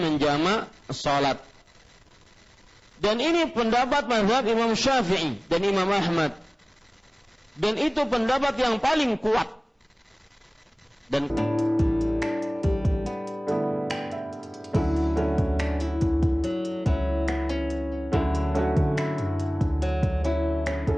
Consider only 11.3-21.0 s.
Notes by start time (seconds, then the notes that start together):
Already playing: D3 G3 A3 B3 E4
11.37 A2 D4, closed hi-hat
11.59 closed hi-hat
11.79 A1 G3, kick, closed hi-hat
12.01 closed hi-hat
12.21 D4, finger snap, closed hi-hat
12.42 closed hi-hat
12.63 A1 G3, kick, closed hi-hat
12.85 A1, kick, closed hi-hat
13.06 B3, closed hi-hat
13.27 closed hi-hat
13.47 D3 G3 A3 B3, closed hi-hat
13.51 E4
13.90 G5, finger snap, closed hi-hat
14.11 E5, closed hi-hat
14.33 closed hi-hat
14.43 closed hi-hat
14.54 closed hi-hat
14.64 closed hi-hat
14.73 D2 D3 F#3 A3 C#4 E4, kick, closed hi-hat, crash
14.78 E4
14.96 closed hi-hat
15.16 D3 F#3 A3 C#4, closed hi-hat
15.20 E4
15.38 D2, kick, closed hi-hat
15.59 D4, finger snap, closed hi-hat
15.80 E4, closed hi-hat
16.01 D2, kick, closed hi-hat
16.23 kick, closed hi-hat
16.44 F#3, closed hi-hat
16.65 closed hi-hat
16.86 C#2 F#3 C#4 E4, kick, closed hi-hat
17.28 B3, finger snap, closed hi-hat
17.49 C#4, closed hi-hat
17.70 closed hi-hat
18.12 D2 D3 F#3 A3 C#4 E4, kick, closed hi-hat
18.16 E4
18.35 closed hi-hat
18.54 D3 F#3 A3 C#4 F#4, closed hi-hat
18.77 D3, kick, closed hi-hat
18.97 E4, finger snap, closed hi-hat
19.18 F#2, closed hi-hat
19.40 closed hi-hat
19.61 D2, kick, closed hi-hat
19.82 F#3, closed hi-hat
20.03 D2, kick, closed hi-hat
20.24 F#3 C#4 E4, closed hi-hat
20.66 C#4, finger snap, closed hi-hat
20.87 D2 C#4 A4, kick, closed hi-hat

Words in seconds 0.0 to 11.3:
menjamak sholat. Dan ini pendapat mazhab Imam Syafi'i dan Imam Ahmad. Dan itu pendapat yang paling kuat. Dan